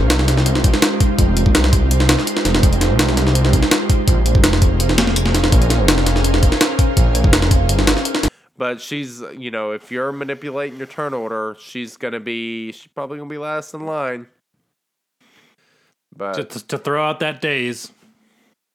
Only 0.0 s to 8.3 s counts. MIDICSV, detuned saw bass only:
0, 0, Header, 1, 2, 480
1, 0, Start_track
1, 0, Key_signature, -4, "minor"
1, 0, Tempo, 361446
1, 1575, Time_signature, 4, 2, 24, 8
1, 11000, End_track
2, 0, Start_track
2, 0, Title_t, "Detuned saw bass"
2, 0, Program_c, 0, 39
2, 19, Note_on_c, 0, 36, 100
2, 959, Note_off_c, 0, 36, 0
2, 1575, Note_on_c, 0, 29, 102
2, 1939, Note_on_c, 0, 36, 99
2, 1959, Note_off_c, 0, 29, 0
2, 2879, Note_off_c, 0, 36, 0
2, 3255, Note_on_c, 0, 29, 81
2, 3471, Note_off_c, 0, 29, 0
2, 3495, Note_on_c, 0, 29, 103
2, 3857, Note_on_c, 0, 36, 100
2, 3877, Note_off_c, 0, 29, 0
2, 4798, Note_off_c, 0, 36, 0
2, 5413, Note_on_c, 0, 34, 101
2, 5777, Note_on_c, 0, 29, 98
2, 5797, Note_off_c, 0, 34, 0
2, 6607, Note_off_c, 0, 29, 0
2, 6615, Note_on_c, 0, 29, 81
2, 7316, Note_off_c, 0, 29, 0
2, 7336, Note_on_c, 0, 34, 101
2, 7698, Note_on_c, 0, 29, 97
2, 7718, Note_off_c, 0, 34, 0
2, 8638, Note_off_c, 0, 29, 0
2, 9255, Note_on_c, 0, 34, 99
2, 9618, Note_on_c, 0, 29, 100
2, 9637, Note_off_c, 0, 34, 0
2, 10195, Note_off_c, 0, 29, 0
2, 10214, Note_on_c, 0, 31, 97
2, 10558, Note_off_c, 0, 31, 0
2, 10935, Note_on_c, 0, 31, 83
2, 11000, Note_off_c, 0, 31, 0
2, 11000, End_track
0, 0, End_of_file